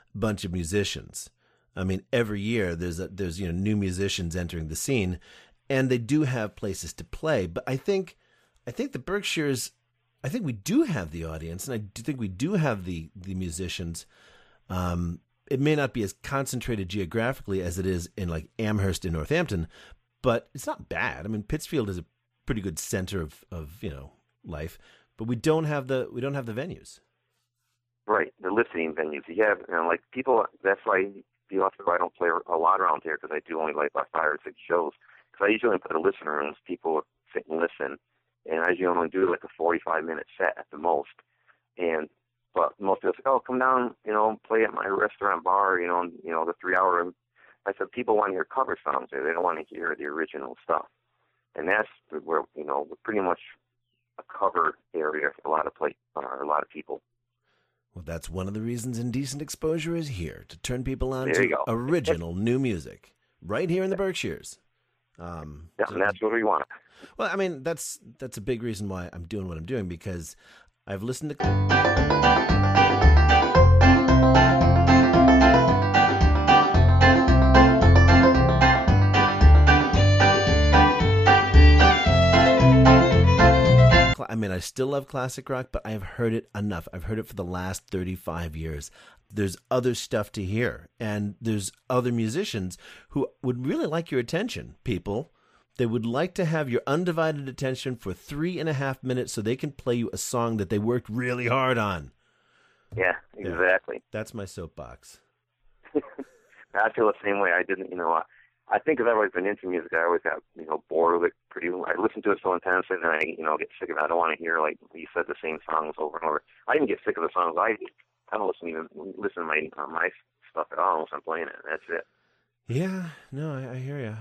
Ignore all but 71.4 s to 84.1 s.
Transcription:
<<
  \new Staff \with { instrumentName = "Fiddle" } { \time 4/4 \key g \mixolydian \tempo 4 = 226 r1 | r1 | r1 | r1 |
r1 | r1 | r1 | r1 |
d''2. b'4 | a'4 g'4 g'4 g''8 f''8 | e''4. c''8 b'8 a'8 a'8 c''8 | a'8 b'8 c''8 c''4 e''8 f''8. r16 | }
  \new Staff \with { instrumentName = "Mandolin" } { \time 4/4 \key g \mixolydian r4 <b g' d'' g''>8 r4. <b g' d'' g''>8 r8 | r4 <b g' d'' g''>8 r4. <b g' d'' g''>8 r8 | r4 <c' f' c'' a''>8 r4. <c' f' c'' a''>8 r8 | r4 <c' f' c'' a''>8 r4. <c' f' c'' a''>8 r8 |
r4 <b g' d'' g''>8 r4. <b g' d'' g''>8 r8 | r4 <c' f' c'' a''>8 r4. <c' f' c'' a''>8 r8 | r4 <c' f' c'' a''>8 r4. <c' f' c'' a''>8 r8 | r4 <b g' d'' g''>8 r4. <b g' d'' g''>8 r8 |
r4 <b g' d'' g''>8 r4. <b g' d'' g''>8 r8 | r4 <b g' d'' g''>8 r4. <b g' d'' g''>8 r8 | r4 <c' f' c'' a''>8 r4. <c' f' c'' a''>8 r8 | r4 <c' f' c'' a''>8 r4. <c' f' c'' a''>8 r8 | }
  \new Staff \with { instrumentName = "Five-string banjo" } { \time 4/4 \key g \mixolydian << { r4 b'8 d''4 b'4 a'8 | g'4 g'4 a'8 g'8 r8 b'8 | c''4 d''4 c''4 a'4 | r4 a'4 f'8 a'4 b'8~ |
b'2 r2 | r2. c''4 | a'8 d''4 c''2~ c''8 | r1 |
r4 <g b d'>8 r4. <g b d'>8 r8 | r4 <g b d'>8 r4. <g b d'>8 r8 | r4 <a c' f'>8 r4. <a c' f'>8 r8 | r4 <a c' f'>8 r4. <a c' f'>8 r8 | } \\ { b4. r8 d'4 d'4~ | d'8 d'4 b4. b4 | r4. c'4 c'4 f'8 | c'8 f'4 g'4. f'4 |
b8 g'8 d'8 g8 g'8 g8 g'8 g8 | a8 c'8 f8 c'8 g'8 c'4 f'8~ | f'4 f'4 g'8 a8 g'8 a8 | b8 g'8 d'8 g8 g'8 g8 g'8 g8 |
r1 | r1 | r1 | r1 | } >> }
  \new Staff \with { instrumentName = "Steel-string acoustic guitar" } { \time 4/4 \key g \mixolydian << { r4 <d g b g'>8 <b g'>8 r4 <d g b g'>8 <b g'>8 | r4 <d g b g'>8 <b g'>8 r4 <d g b g'>8 <b g'>8 | r4 <f a c' f'>8 <c' f'>8 r4 <f a c' f'>8 <c' f'>8 | r4 <f a c' f'>8 <c' f'>8 r4 <f a c' f'>4 |
r4 <d g b g'>8 <b g'>8 r4 <d g b g'>8 <b g'>8 | r4 <f a c' f'>8 <c' f'>8 r4 <f a c' f'>4 | r4 <f a c' f'>8 <c' f'>8 r2 | r4 <d g b g'>4 r4 <d g b g'>8 <b g'>8 |
r4 <d g b g'>8 <b g'>8 r4 <d g b g'>8 <b g'>8 | r4 <d g b g'>8 <b g'>8 r4 <d g b g'>8 <b g'>8 | r4 <f a c' f'>4 r4 <f a c' f'>8 <c' f'>8 | r4 <f a c' f'>4 r2 | } \\ { g,2 d2 | g,2 d2 | f,2 c2 | f,2 c2 |
g,2 d2 | f,2 c2 | f,2 e,4 f,4 | g,2 d2 |
g,2 d2 | g,2 d2 | f,2 c2 | f,2 e,4 f,4 | } >> }
  \new Staff \with { instrumentName = "Upright bass" } { \clef bass \time 4/4 \key g \mixolydian g,,2 d,2 | g,,2 d,2 | f,,2 c,2 | f,,2 c,2 |
g,,2 d,2 | f,,2 c,2 | f,,2 c,2 | g,,2 d,2 |
g,,2 d,2 | g,,2 d,2 | f,,2 c,2 | f,,4 c,4 b,,4 a,,4 | }
>>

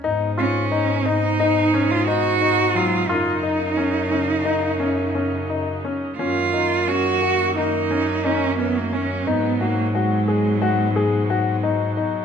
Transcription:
<<
  \new Staff \with { instrumentName = "Grand piano" } { \time 9/8 \key ges \major \tempo 4. = 59 ees'8 f'8 ees'8 ees'8 ees'8 des'8 ees'8 ees'8 ges8 | f'8 ees'8 des'8 des'8 ees'8 des'8 des'8 ees'8 des'8 | des'8 ees'8 des'8 ges'8 ees'8 des'8 ees'8 des'8 des'8 | ees'8 ges'8 ges'8 aes'8 ges'8 aes'8 ges'8 ees'8 ees'8 | }
  \new Staff \with { instrumentName = "Cello" } { \time 9/8 \key ges \major r8 des'4 ees'4~ ees'16 f'16 ges'4 f'8 | ees'2.~ ees'8 r4 | f'4 ges'4 ees'4 des'8 ces'16 bes16 des'8 | ces'8 bes8 aes2 r4. | }
  \new Staff \with { instrumentName = "String section" } { \clef bass \time 9/8 \key ges \major << { ees'1~ ees'8~ | ees'1~ ees'8 | ges1~ ges8~ | ges1~ ges8 | } \\ { <ces aes>1~ <ces aes>8 | <des ges>1~ <des ges>8 | <ees bes>1~ <ees bes>8 | <ces aes>1~ <ces aes>8 | } >> }
  \new Staff \with { instrumentName = "Bass clarinet" } { \clef bass \time 9/8 \key ges \major aes,1~ aes,8 | ges,1~ ges,8 | ges,1~ ges,8 | aes,1~ aes,8 | }
>>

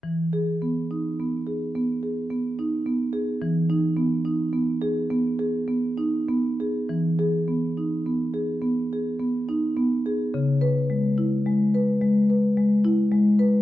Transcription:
<<
  \new Staff \with { instrumentName = "Marimba" } { \time 4/4 \key e \major \tempo 4 = 71 \tuplet 3/2 { r8 gis'4 } r2. | r1 | \tuplet 3/2 { r8 gis'4 } r2. | \tuplet 3/2 { r8 b'4 } r2. | }
  \new Staff \with { instrumentName = "Marimba" } { \time 4/4 \key e \major \tuplet 3/2 { e4 b8 dis'8 b8 gis'8 b8 gis'8 b8 dis'8 b8 gis'8 } | \tuplet 3/2 { e8 dis'8 b8 dis'8 b8 gis'8 b8 gis'8 b8 dis'8 b8 gis'8 } | \tuplet 3/2 { e4 b8 dis'8 b8 gis'8 b8 gis'8 b8 dis'8 b8 gis'8 } | \tuplet 3/2 { cis4 gis8 e'8 gis8 b'8 gis8 b'8 gis8 e'8 gis8 b'8 } | }
>>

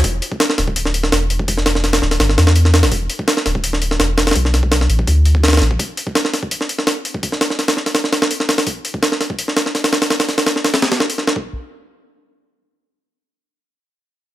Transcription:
<<
  \new Staff \with { instrumentName = "Sub bass" } { \clef bass \time 4/4 \key e \minor \tempo 4 = 167 e,,8 r4 d,,4. e,,4~ | e,,4. d,,8 g,,8 e,4~ e,16 g,,16 | e,,8 r4 d,,4. e,,4 | b,,4. a,,8 d,4. a,,8 |
r1 | r1 | r1 | r1 |
r1 | r1 | }
  \new DrumStaff \with { instrumentName = "Drums" } \drummode { \time 4/4 <hho bd>8 hho16 bd16 <hho sn>16 sn16 <hho sn>16 bd16 hho16 sn16 hho16 sn16 <hho sn>8 hho16 bd16 | <hho bd>16 sn16 <hho sn>16 sn16 <hho sn>16 <hho sn>16 sn16 <hho sn>16 <hho sn>16 sn16 <hho sn>16 sn16 hho16 sn16 <hho sn>16 <hho sn>16 | <hho bd>8 hho16 bd16 <hho sn>16 sn16 <hho sn>16 bd16 hho16 sn16 hho16 sn16 <hho sn>8 <hho sn>16 <hho sn>32 <hho sn>32 | <hho bd>16 sn16 <hho sn>16 bd16 <hho sn>16 sn16 hho16 bd16 <hho bd>8 hho16 bd16 <hho sn>32 <hho sn>32 <hho sn>32 <hho sn>32 <hho sn>16 bd16 |
<hho bd>8 hho16 bd16 <hho sn>16 sn16 <hho sn>16 bd16 hho16 sn16 hho16 sn16 <hho sn>8 hho16 bd16 | <hho bd>16 sn16 <hho sn>16 sn16 <hho sn>16 <hho sn>16 sn16 <hho sn>16 <hho sn>16 sn16 <hho sn>16 sn16 hho16 sn16 <hho sn>16 <hho sn>16 | <hho bd>8 hho16 bd16 <hho sn>16 sn16 <hho sn>16 bd16 hho16 sn16 <hho sn>16 sn16 <hho sn>16 <hho sn>16 <hho sn>16 <hho sn>16 | <hho sn>16 <hho sn>16 <hho sn>16 <hho sn>16 <hho sn>16 sn16 <hho sn>16 <hho sn>16 <hho sn>16 <hho sn>16 sn16 hho16 sn16 sn16 bd8 |
r4 r4 r4 r4 | r4 r4 r4 r4 | }
>>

